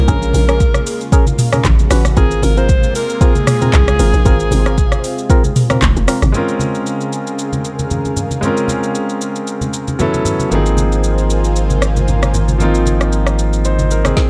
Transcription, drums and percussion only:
0.08 kick loud
0.08 low conga medium
0.08 shaker medium
0.22 shaker medium
0.33 open hi-hat soft
0.33 high conga medium
0.33 shaker medium
0.49 cross-stick loud
0.49 shaker soft
0.60 kick loud
0.60 shaker medium
0.74 cross-stick medium
0.74 high conga medium
0.74 shaker soft
0.87 open hi-hat medium
0.87 shaker medium
1.01 shaker medium
1.12 kick loud
1.12 shaker medium
1.27 high conga medium
1.27 shaker medium
1.39 mid tom medium
1.39 open hi-hat medium
1.39 shaker medium
1.53 cross-stick loud
1.53 mid tom medium
1.53 high conga medium
1.53 shaker medium
1.65 kick loud
1.65 clap loud
1.65 high conga medium
1.65 low conga medium
1.65 shaker medium
1.79 high conga medium
1.79 shaker soft
1.91 cross-stick loud
1.91 open hi-hat medium
1.91 shaker loud
2.05 cross-stick medium
2.05 high conga medium
2.05 shaker medium
2.17 kick loud
2.17 low conga medium
2.17 shaker medium
2.31 shaker medium
2.42 open hi-hat medium
2.42 high conga medium
2.42 shaker medium
2.57 shaker soft
2.69 kick loud
2.69 shaker medium
2.83 high conga medium
2.83 shaker soft
2.95 open hi-hat medium
2.95 shaker medium
3.10 shaker medium
3.21 kick loud
3.21 shaker medium
3.35 high conga medium
3.35 shaker medium
3.47 cross-stick loud
3.47 mid tom medium
3.47 open hi-hat medium
3.47 shaker medium
3.62 mid tom medium
3.62 high conga medium
3.62 shaker medium
3.73 kick medium
3.73 clap loud
3.73 high conga medium
3.73 low conga medium
3.73 shaker medium
3.88 cross-stick loud
3.88 high conga medium
3.88 shaker medium
3.99 open hi-hat medium
3.99 shaker loud
4.14 high conga medium
4.14 shaker medium
4.25 kick loud
4.25 low conga medium
4.25 shaker medium
4.40 shaker medium
4.51 open hi-hat soft
4.51 high conga medium
4.51 shaker medium
4.66 cross-stick medium
4.66 shaker soft
4.78 kick loud
4.78 shaker medium
4.92 cross-stick medium
4.92 high conga medium
4.92 shaker soft
5.04 open hi-hat medium
5.04 shaker medium
5.18 shaker medium
5.30 kick loud
5.30 shaker medium
5.44 high conga medium
5.44 shaker medium
5.56 mid tom medium
5.56 open hi-hat medium
5.56 shaker medium
5.70 cross-stick loud
5.70 mid tom medium
5.70 high conga medium
5.70 shaker medium
5.82 kick medium
5.82 clap loud
5.82 high conga medium
5.82 low conga medium
5.82 shaker medium
5.96 high conga medium
5.96 shaker medium
6.08 cross-stick loud
6.08 open hi-hat medium
6.08 shaker loud
6.22 cross-stick medium
6.22 high conga medium
6.22 shaker medium
6.34 low conga medium
6.34 shaker medium
6.49 shaker medium
6.60 high conga medium
6.60 shaker medium
6.75 shaker soft
6.86 shaker medium
7.01 shaker soft
7.13 shaker medium
7.27 shaker soft
7.39 shaker medium
7.53 high conga medium
7.53 shaker soft
7.65 shaker medium
7.79 high conga medium
7.79 shaker medium
7.91 high conga medium
7.91 low conga medium
7.91 shaker medium
8.05 high conga medium
8.05 shaker soft
8.16 low conga medium
8.16 shaker medium
8.31 high conga medium
8.31 shaker medium
8.43 low conga medium
8.43 shaker medium
8.57 shaker medium
8.68 high conga medium
8.68 shaker medium
8.83 shaker soft
8.95 shaker medium
9.09 shaker soft
9.21 shaker medium
9.36 shaker soft
9.47 shaker medium
9.61 high conga medium
9.61 shaker soft
9.73 shaker medium
9.88 high conga medium
9.88 shaker medium
9.99 high conga medium
9.99 low conga medium
9.99 shaker medium
10.14 high conga medium
10.14 shaker soft
10.25 low conga medium
10.25 shaker loud
10.40 high conga medium
10.40 shaker medium
10.51 low conga medium
10.51 shaker medium
10.66 shaker medium
10.77 high conga medium
10.77 shaker medium
10.92 shaker soft
11.04 shaker medium
11.18 shaker soft
11.30 shaker medium
11.44 shaker medium
11.56 shaker medium
11.70 high conga medium
11.70 shaker medium
11.82 cross-stick medium
11.82 shaker medium
11.96 high conga medium
11.96 shaker medium
12.08 high conga medium
12.08 low conga medium
12.08 shaker medium
12.23 cross-stick medium
12.23 high conga medium
12.23 shaker soft
12.34 low conga medium
12.34 shaker loud
12.48 high conga medium
12.48 shaker medium
12.60 low conga medium
12.60 shaker medium
12.75 shaker medium
12.86 high conga medium
12.86 shaker medium
13.01 cross-stick medium
13.01 shaker soft
13.12 shaker medium
13.27 cross-stick medium
13.27 shaker soft
13.39 shaker medium
13.53 shaker medium
13.65 shaker medium
13.79 high conga medium
13.79 shaker medium
13.91 shaker medium
14.05 cross-stick loud
14.05 high conga medium
14.05 shaker medium
14.17 kick loud
14.17 snare medium

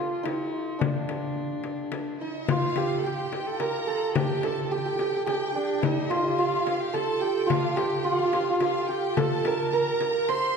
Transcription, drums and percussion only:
0.26 frame drum medium
0.81 frame drum medium
1.09 frame drum medium
1.64 frame drum medium
1.92 frame drum medium
2.48 frame drum medium
2.76 frame drum medium
3.33 frame drum medium
3.60 frame drum medium
4.15 frame drum medium
4.43 frame drum medium
4.99 frame drum medium
5.27 frame drum medium
5.83 frame drum medium
6.11 frame drum medium
6.67 frame drum medium
6.94 frame drum medium
7.50 frame drum medium
7.77 frame drum medium
8.33 frame drum medium
8.60 frame drum medium
9.17 frame drum medium
9.45 frame drum medium
10.01 frame drum medium
10.29 frame drum medium

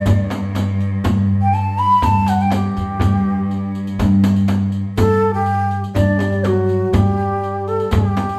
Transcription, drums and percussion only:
0.06 riq medium
0.06 darbuka dum loud
0.06 frame drum medium
0.30 riq medium
0.30 darbuka tek medium
0.30 frame drum medium
0.55 riq soft
0.55 darbuka tek medium
0.55 frame drum medium
0.80 riq soft
0.92 darbuka ka soft
1.04 riq medium
1.04 darbuka dum medium
1.04 frame drum medium
1.53 riq soft
1.53 darbuka ka soft
1.78 riq soft
1.90 riq soft
1.90 darbuka ka soft
2.02 riq medium
2.02 frame drum medium
2.02 darbuka dum medium
2.26 riq medium
2.26 darbuka tek medium
2.40 riq soft
2.50 riq soft
2.50 darbuka tek medium
2.50 frame drum medium
2.77 riq soft
2.88 darbuka ka soft
3.00 riq medium
3.00 darbuka dum loud
3.00 frame drum medium
3.50 riq soft
3.50 darbuka ka soft
3.75 riq soft
3.87 riq soft
3.87 darbuka ka soft
3.99 riq medium
3.99 frame drum medium
3.99 darbuka dum medium
4.24 riq medium
4.24 darbuka tek medium
4.24 frame drum medium
4.36 riq soft
4.36 darbuka ka soft
4.48 riq medium
4.48 darbuka tek medium
4.48 frame drum medium
4.72 riq soft
4.97 riq medium
4.97 darbuka dum loud
4.97 frame drum medium
5.46 riq soft
5.46 darbuka ka soft
5.71 riq soft
5.83 riq soft
5.83 darbuka ka soft
5.95 riq medium
5.95 darbuka dum medium
5.95 frame drum medium
6.19 riq soft
6.19 darbuka tek medium
6.19 frame drum medium
6.32 riq soft
6.44 riq soft
6.44 darbuka tek medium
6.44 frame drum medium
6.69 riq soft
6.69 darbuka ka soft
6.81 darbuka ka soft
6.93 riq medium
6.93 darbuka dum medium
6.93 frame drum medium
7.43 riq soft
7.68 riq soft
7.80 riq soft
7.80 darbuka ka soft
7.91 riq medium
7.91 darbuka dum medium
7.91 frame drum medium
8.17 riq soft
8.17 darbuka tek medium
8.17 frame drum medium
8.29 riq soft

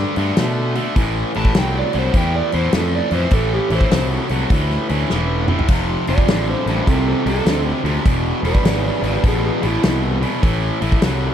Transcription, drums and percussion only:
0.16 open hi-hat medium
0.36 snare loud
0.36 open hi-hat medium
0.75 open hi-hat soft
0.96 kick medium
0.96 open hi-hat medium
1.34 open hi-hat medium
1.45 kick medium
1.55 snare loud
1.55 open hi-hat medium
1.93 open hi-hat medium
2.14 kick loud
2.14 open hi-hat medium
2.52 open hi-hat medium
2.72 snare loud
2.72 open hi-hat medium
3.11 open hi-hat medium
3.31 kick loud
3.31 open hi-hat medium
3.70 open hi-hat medium
3.81 kick medium
3.91 snare loud
3.91 open hi-hat medium
4.29 open hi-hat medium
4.50 kick loud
4.50 open hi-hat medium
4.70 snare soft
4.89 open hi-hat medium
5.10 snare medium
5.48 mid tom medium
5.59 floor tom medium
5.68 kick loud
5.68 open hi-hat medium
5.68 crash medium
6.07 open hi-hat medium
6.18 kick medium
6.28 snare loud
6.28 open hi-hat medium
6.67 open hi-hat soft
6.87 kick loud
6.87 open hi-hat medium
7.26 open hi-hat medium
7.46 snare loud
7.46 open hi-hat medium
7.86 open hi-hat medium
8.06 kick loud
8.06 open hi-hat medium
8.45 open hi-hat medium
8.55 kick medium
8.65 snare loud
8.65 open hi-hat medium
9.04 open hi-hat medium
9.24 kick loud
9.24 open hi-hat medium
9.63 open hi-hat medium
9.83 snare loud
9.83 open hi-hat medium
10.22 open hi-hat medium
10.43 kick loud
10.43 open hi-hat medium
10.82 open hi-hat medium
10.92 kick medium
11.02 snare loud
11.02 open hi-hat medium

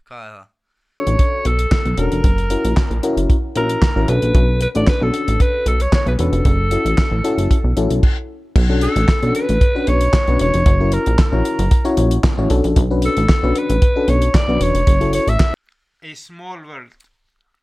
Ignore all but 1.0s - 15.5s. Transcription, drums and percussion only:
1.07 closed hi-hat medium
1.19 kick loud
1.19 closed hi-hat medium
1.45 closed hi-hat medium
1.59 closed hi-hat medium
1.71 kick loud
1.71 snare loud
1.71 clap medium
1.86 closed hi-hat soft
1.98 closed hi-hat medium
2.12 closed hi-hat soft
2.24 kick loud
2.24 closed hi-hat medium
2.38 closed hi-hat soft
2.50 closed hi-hat medium
2.65 closed hi-hat medium
2.77 kick loud
2.77 snare loud
2.77 clap medium
2.91 closed hi-hat soft
3.03 closed hi-hat medium
3.17 closed hi-hat medium
3.30 kick loud
3.30 closed hi-hat medium
3.56 closed hi-hat medium
3.69 closed hi-hat medium
3.82 kick loud
3.82 snare loud
3.82 clap medium
4.08 closed hi-hat medium
4.22 closed hi-hat soft
4.35 kick loud
4.35 closed hi-hat medium
4.61 closed hi-hat medium
4.75 closed hi-hat soft
4.87 kick loud
4.87 snare loud
4.87 clap medium
5.14 closed hi-hat medium
5.28 closed hi-hat medium
5.40 kick loud
5.40 closed hi-hat medium
5.66 closed hi-hat medium
5.80 closed hi-hat medium
5.92 kick loud
5.92 snare loud
5.92 clap medium
6.07 closed hi-hat soft
6.19 closed hi-hat medium
6.33 closed hi-hat medium
6.45 kick loud
6.45 closed hi-hat medium
6.71 closed hi-hat medium
6.86 closed hi-hat soft
6.98 kick loud
6.98 snare loud
6.98 clap medium
7.24 closed hi-hat medium
7.38 closed hi-hat medium
7.51 kick loud
7.51 closed hi-hat medium
7.77 closed hi-hat medium
7.90 closed hi-hat medium
8.03 kick loud
8.03 crash medium
8.56 kick loud
8.56 crash loud
8.81 closed hi-hat medium
8.96 closed hi-hat medium
9.08 kick loud
9.08 snare loud
9.08 clap medium
9.23 closed hi-hat soft
9.35 closed hi-hat medium
9.49 closed hi-hat medium
9.61 kick loud
9.61 closed hi-hat medium
9.87 closed hi-hat medium
10.01 closed hi-hat medium
10.13 kick loud
10.13 snare loud
10.13 clap loud
10.27 closed hi-hat soft
10.39 closed hi-hat medium
10.54 closed hi-hat medium
10.66 kick loud
10.66 closed hi-hat medium
10.92 closed hi-hat medium
11.06 closed hi-hat medium
11.18 kick loud
11.18 snare loud
11.18 clap medium
11.45 closed hi-hat medium
11.59 closed hi-hat medium
11.71 kick loud
11.71 closed hi-hat medium
11.85 closed hi-hat soft
11.97 closed hi-hat medium
12.11 closed hi-hat medium
12.24 kick loud
12.24 snare loud
12.24 clap medium
12.50 closed hi-hat medium
12.64 closed hi-hat soft
12.76 kick loud
12.76 closed hi-hat medium
13.02 closed hi-hat medium
13.17 closed hi-hat medium
13.29 kick loud
13.29 snare loud
13.29 clap medium
13.55 closed hi-hat medium
13.70 closed hi-hat medium
13.82 kick loud
13.82 closed hi-hat medium
14.08 closed hi-hat medium
14.22 closed hi-hat medium
14.34 kick loud
14.34 snare loud
14.34 clap loud
14.61 closed hi-hat medium
14.75 closed hi-hat medium
14.87 kick loud
14.87 closed hi-hat medium
15.01 closed hi-hat soft
15.13 closed hi-hat medium
15.28 closed hi-hat medium
15.40 kick loud
15.40 snare loud
15.40 clap medium

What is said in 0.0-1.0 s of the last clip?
Hvað er það?